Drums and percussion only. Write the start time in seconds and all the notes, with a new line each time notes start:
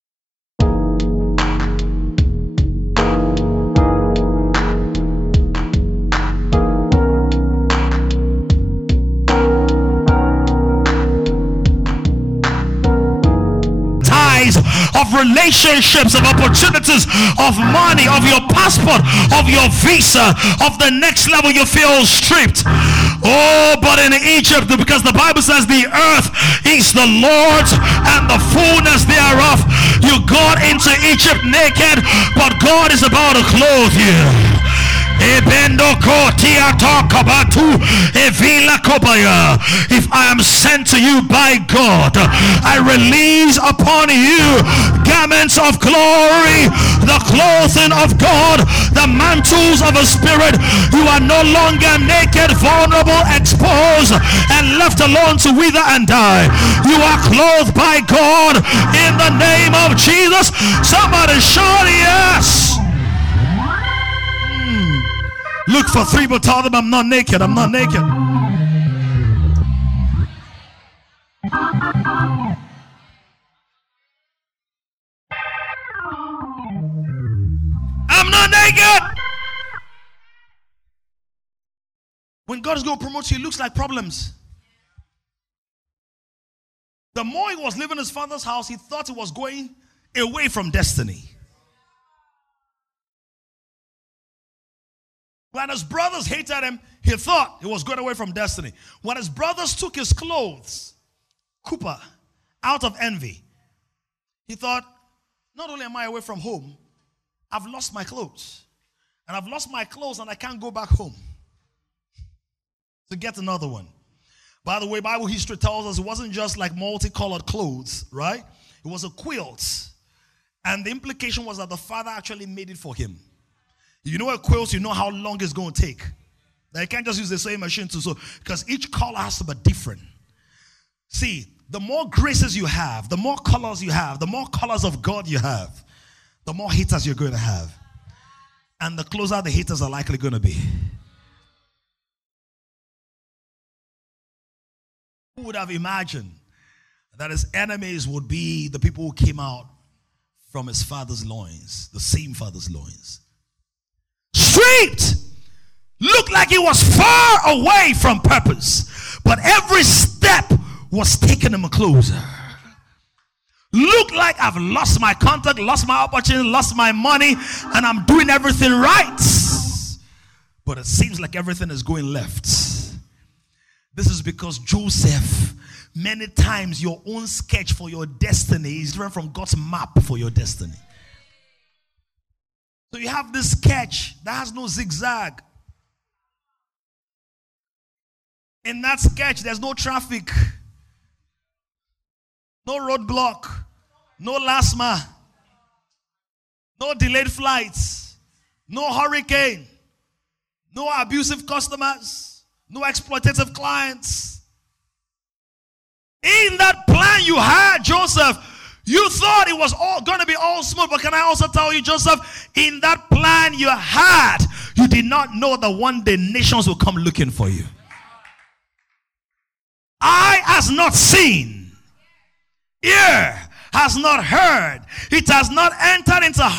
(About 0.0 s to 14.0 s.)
0.60 kick, closed hi-hat
1.00 closed hi-hat
1.39 clap, closed hi-hat
1.61 clap
1.79 closed hi-hat
2.18 kick, closed hi-hat
2.58 kick, closed hi-hat
2.98 clap, closed hi-hat
3.37 closed hi-hat
3.76 kick, closed hi-hat
4.16 closed hi-hat
4.56 clap, closed hi-hat
4.95 closed hi-hat
5.34 kick, closed hi-hat
5.56 clap
5.74 kick, closed hi-hat
6.13 clap, closed hi-hat
6.52 kick, closed hi-hat
6.92 kick, closed hi-hat
7.32 closed hi-hat
7.71 clap, closed hi-hat
7.92 clap
8.11 closed hi-hat
8.50 kick, closed hi-hat
8.89 kick, closed hi-hat
9.29 clap, closed hi-hat
9.69 closed hi-hat
10.08 kick, closed hi-hat
10.47 closed hi-hat
10.87 clap, closed hi-hat
11.26 closed hi-hat
11.66 kick, closed hi-hat
11.87 clap
12.05 kick, closed hi-hat
12.45 clap, closed hi-hat
12.84 kick, closed hi-hat
13.24 kick, closed hi-hat
13.63 closed hi-hat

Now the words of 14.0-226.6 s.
ties, of relationships, of opportunities, of money, of your passport, of your visa, of the next level you feel stripped. Oh, but in Egypt, because the Bible says the earth is the Lord's and the fullness thereof. You got into Egypt naked, but God is about to clothe you. If I am sent to you by God, I release upon you garments of glory, the clothing of God, the mantles of a spirit. You are no longer naked, vulnerable, exposed, and left alone to wither and die. You are clothed by God in the name of Jesus. Somebody shout yes. Look for three, but tell them I'm not naked. I'm not naked. I'm not naked. When God is going to promote you, it looks like problems. The more he was living in his father's house, he thought he was going away from destiny. When his brothers hated him, he thought he was going away from destiny. When his brothers took his clothes, Cooper, out of envy, he thought, not only am I away from home, I've lost my clothes. And I've lost my clothes and I can't go back home to get another one. By the way, Bible history tells us it wasn't just like multicolored clothes, right? It was a quilt. And the implication was that the father actually made it for him. You know a quilt, you know how long it's going to take. Now you can't just use the same machine to sew because each color has to be different. See, the more graces you have, the more colors you have, the more colors of God you have, the more haters you're going to have. And the closer the haters are likely going to be. Who would have imagined that his enemies would be the people who came out from his father's loins, the same father's loins? Looked like he was far away from purpose, but every step was taking him closer. Looked like I've lost my contact, lost my opportunity, lost my money, and I'm doing everything right. But it seems like everything is going left. This is because Joseph, many times your own sketch for your destiny is different from God's map for your destiny. So you have this sketch that has no zigzag. In that sketch, there's no traffic, no roadblock, no LASTMA, no delayed flights, no hurricane, no abusive customers, no exploitative clients. In that plan you had, Joseph, you thought it was all going to be all smooth, but can I also tell you, Joseph, in that plan you had, you did not know that one day nations will come looking for you. Eye has not seen, ear has not heard, it has not entered into